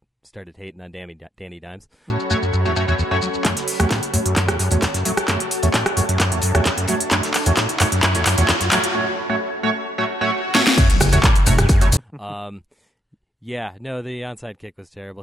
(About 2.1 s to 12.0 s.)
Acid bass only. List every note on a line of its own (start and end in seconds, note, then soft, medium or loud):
2.30 2.34 F#2 loud
2.42 2.51 F#2 medium
2.53 2.67 F#2 loud
2.65 2.74 E2 medium
2.76 2.86 F#2 medium
2.88 2.94 E2 medium
2.99 3.03 E2 loud
3.11 3.20 F#2 medium
3.22 3.29 F#3 medium
3.45 3.55 F#2 medium
3.80 3.86 E2 loud
3.91 4.01 A2 medium
4.13 4.18 F#2 loud
4.26 4.35 F#2 medium
4.36 4.50 F#2 loud
4.48 4.58 E2 medium
4.59 4.69 F#2 medium
4.71 4.77 E2 loud
4.82 4.86 E2 loud
4.94 5.03 F#2 medium
5.05 5.12 F#3 medium
5.28 5.38 F#2 medium
5.63 5.69 E2 loud
5.74 5.84 A2 medium
5.97 6.01 F#2 loud
6.09 6.18 F#2 medium
6.20 6.33 F#2 loud
6.32 6.41 E2 medium
6.43 6.53 F#2 medium
6.55 6.61 E2 loud
6.65 6.69 E2 loud
6.77 6.86 F#2 medium
6.88 6.95 F#3 medium
7.11 7.21 F#2 medium
7.46 7.52 E2 loud
7.57 7.67 A2 medium
7.80 7.84 F#2 loud
7.92 8.01 F#2 medium
8.03 8.17 F#2 loud
8.15 8.24 E2 medium
8.26 8.36 F#2 medium
8.38 8.44 E2 loud
8.49 8.53 E2 loud
8.61 8.70 F#2 medium
8.72 8.78 F#3 medium
10.78 10.88 F#2 medium
11.13 11.19 E2 loud
11.23 11.33 A2 medium
11.46 11.50 F#2 loud
11.58 11.67 F#2 medium
11.69 11.83 F#2 loud
11.81 11.90 E2 medium
11.92 11.97 F#2 medium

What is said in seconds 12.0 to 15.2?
um, yeah, no, the onside kick was terrible.